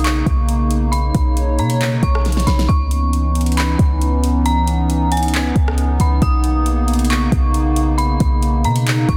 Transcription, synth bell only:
0.05 C#6
0.92 B5
1.59 A#5
2.03 C#6
2.47 B5
2.69 C#6
3.57 B5
4.46 A#5
5.12 G#5
6.01 B5
6.22 D#6
7.10 C#6
7.98 B5
8.65 A#5
9.09 C#6

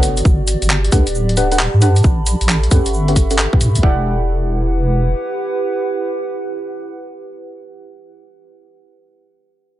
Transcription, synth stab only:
Already playing: D4 A4 B4 C#5 F#5
0.92 D4 G4 A4 B4 F#5
1.37 D4 G4 A4 B4 F#5
1.52 D4 G4 A4 B4 F#5
1.82 D4 G4 A4 B4 F#5
2.71 C#4 G4 A4 B4 F#5
3.08 C#4 G4 A4 B4 F#5
3.31 C#4 G4 A4 B4 F#5
3.53 C#4 G4 A4 B4 F#5
3.83 E4 G4 A4 D5 F#5

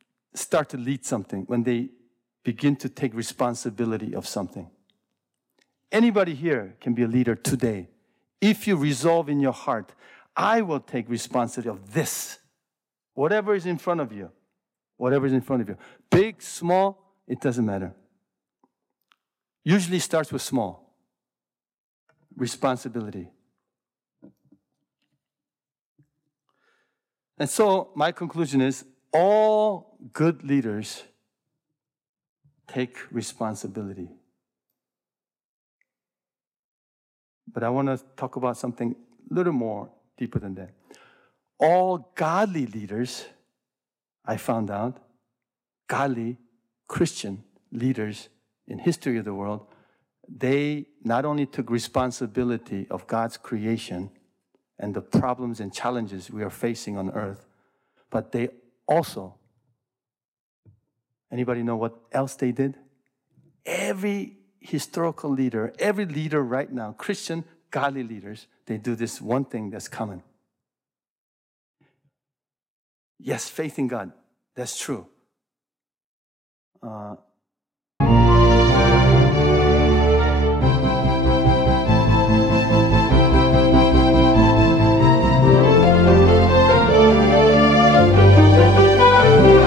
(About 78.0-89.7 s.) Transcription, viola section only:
78.06 F4
79.33 F#4
79.98 A4
80.19 A#4
80.40 A4
80.61 E4
80.83 E4
81.04 E4
81.25 E4
81.45 E4
81.67 E4
81.87 E4
82.08 E4
82.29 E4
82.50 E4
82.69 E4
82.91 E4
83.11 E4
83.32 E4
83.52 E4
83.73 E4
83.93 E4
84.14 E4
84.36 E4
84.56 E4
84.79 E4
84.99 E4
85.21 E4
85.42 E4 G4
85.64 A4
85.84 F4
86.07 G4
86.27 A4
86.49 C5
86.70 A#4
86.91 A4
87.12 G4
87.33 A4
87.53 D5
87.94 F4
88.15 G4
88.36 D#4
88.56 F4
88.77 G4
88.98 B4
89.19 A4
89.40 G4
89.60 F4

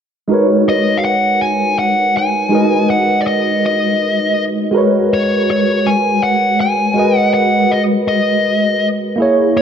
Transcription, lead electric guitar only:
0.69 D#5
0.98 F5
1.05 F#5
1.42 G#5
1.79 F#5
2.17 G#5
2.90 F#5
3.21 D5
3.27 D#5
3.66 D#5
5.14 C#5
5.51 C#5
5.87 G#5
6.23 F#5
6.61 G#5
7.17 F#5
7.34 F#5
7.71 D#5
8.08 D#5
9.57 C#5

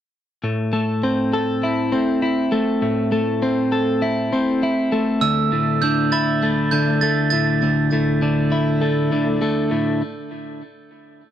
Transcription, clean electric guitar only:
0.44 A2
0.73 A3
1.03 C4
1.33 A4
1.63 E4
1.92 C4
2.22 E4
2.52 A3
2.82 A2
3.12 A3
3.42 C4
3.72 A4
4.02 E4
4.33 C4
4.63 E4
4.92 A3
5.22 D2
5.52 A2
5.83 D3
6.12 E4
6.43 A3
6.72 D3
7.03 A3
7.33 A2
7.63 D2
7.92 A2
8.22 D3
8.52 E4
8.81 A3
9.12 D3
9.42 A3
9.71 A2

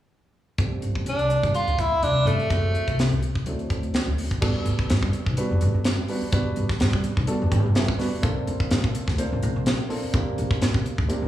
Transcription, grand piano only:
0.58 F3 A3 C4 D4 G4
2.27 F3 A3 C4 D4 G4
2.49 F#3 A3 C4 E4 G#4
3.47 F#3 C4 D4 E4 A4
4.41 G3 B3 D4 F#4 A4
5.37 G3 B3 D4 F#4 B4
6.08 G3 B3 D4 F#4 B4
6.32 G3 B3 D4 F#4 B4
7.27 G3 B3 D4 F#4 A4
7.52 G5
7.75 E5
7.98 G3 B3 D4 F#4 B4 D5
8.22 A#3 C4 D4 F4 A4
9.18 A#3 C4 D4 F4 C5
9.89 A#3 C4 D4 F4 A4
10.13 A#3 C4 D4 F4 G4
11.08 A#3 C4 D4 F4 G4

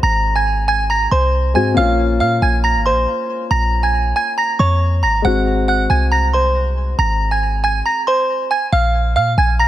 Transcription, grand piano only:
Already playing: G#3 C4 F#4
1.54 G#3 C4 F#4
1.74 A#3 C#4
1.79 F4
5.22 G#3 C4
5.27 F#4

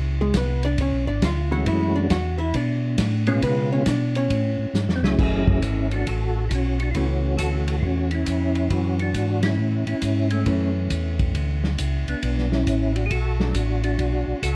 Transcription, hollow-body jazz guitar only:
0.21 G#3 G#4
0.37 B3 B4
0.65 D4 D5
0.81 C#4 C#5
1.07 D4 D5
1.24 F4 F5
1.52 F#4 F#5
1.67 E4 E5
1.96 D4 D5
2.11 F#4 F#5
2.38 E4 E5
2.55 D4 D5
3.28 C#4 C#5
3.43 B3 B4
3.72 C#4 C#5
3.88 D4 D5
4.16 C#4 C#5
5.19 E3 A3 C#4
6.96 E3 A3 C#4
8.71 E3
10.46 E3 A3 C#4
13.41 F#3 A3 D4

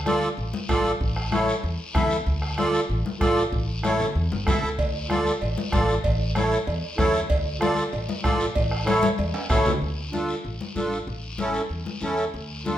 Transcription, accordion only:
0.06 F4 A4 D5
0.70 F4 A4 D5
1.32 E4 A4 C#5
1.94 E4 A4 E5
2.58 F4 A4 D5
3.20 F4 A4 D5
3.84 E4 A4 C#5
4.47 E4 A4 E5
5.09 F4 A4 D5
5.72 F4 A4 D5
6.36 E4 A4 C#5
6.98 E4 A4 C#5
7.61 F4 A4 D5
8.23 F4 A4 D5
8.86 E4 A4 C#5
9.49 E4 A4 C#5
10.12 D4 F4 A4
10.75 D4 F4 A4
11.39 C#4 E4 A4
12.02 C#4 E4 A4
12.65 D4 F4 A4

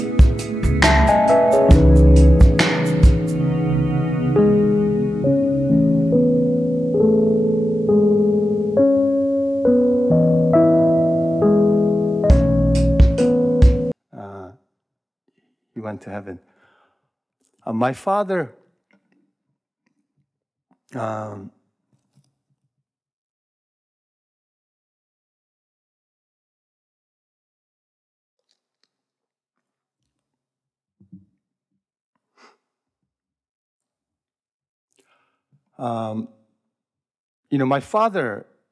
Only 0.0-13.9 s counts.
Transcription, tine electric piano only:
Already playing: A3 C#4 E4 B4
0.84 E5 A5
1.08 D#5 G#5
1.29 B4 E5
1.52 G#4 C#5
1.69 E3 C#4
1.73 D#4 B4
4.36 G#3 G#4
5.24 C#4 C#5
5.70 E3 A3 C#4
6.12 B3 B4
6.94 G#4
7.00 A3 A4
7.89 G#3 G#4
8.77 C#4 C#5
9.65 B3 B4
10.10 E3 B3 D#5
10.53 E4 E5
11.42 G#3 G#4
12.24 D#5
12.30 E3 A3 C#4 C#5
13.18 B3 B4

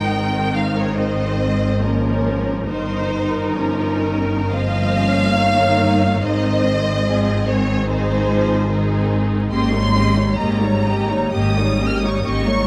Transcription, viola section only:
Already playing: D#4
0.08 D#3
0.96 D#3 D#4
1.39 C4
1.80 F3 A#3
2.69 D#3 D#4
3.11 D#3
3.55 F3 C#4
4.03 D#3
4.51 F3 A#3
5.37 D#3
6.23 D#3 C4
7.07 F3
7.48 D#3
7.90 D#3
8.30 F3
8.70 D#3 C4
9.52 A#3 C#4
9.73 G3 A#3
9.96 A#3 C#4
10.18 G3 A#3
10.39 A#3 C#4
10.61 G3 A#3
10.86 A#3 C#4
11.09 G3 A#3
11.34 A#3 C#4
11.58 G3 A#3
11.80 A#3 C#4
12.02 G3 A#3
12.24 A#3 C#4
12.46 G3 A#3

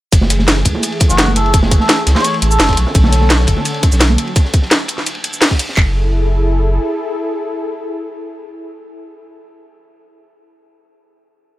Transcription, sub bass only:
0.13 F#1
0.66 C#2
1.10 F#1
2.07 C#2
2.42 A1
2.60 F#1
2.77 B1
2.95 B1
3.48 F#1
3.92 B1
5.77 F#1

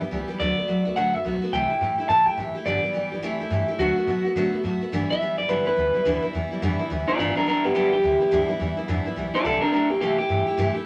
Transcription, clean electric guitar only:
0.40 D5
0.96 F#5
1.14 E5
1.53 G5
2.09 A5
2.26 G5
2.66 D5
3.79 F#4
5.10 E5
5.38 D5
5.49 B4
5.67 B4
7.08 F4 D5
7.19 F4 D5
7.36 D4 A#4
7.48 D4 A#4
7.64 B3 G4
7.75 B3 G4
7.93 G4
9.35 F4 D5
9.44 A4 D5
9.61 D4 A#4
9.72 D4 A#4
9.89 A#3 G4
10.01 A#3 G4
10.18 G4

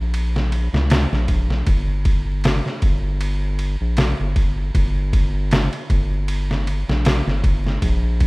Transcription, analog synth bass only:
Already playing: A#1
0.73 C#2
1.12 A#1
1.29 A#1
1.67 G1
2.83 G1
3.81 A#1
4.20 G1
4.37 G1
4.75 G1
5.90 G1
6.88 A#1
7.27 G1
7.44 G1
7.82 A#1

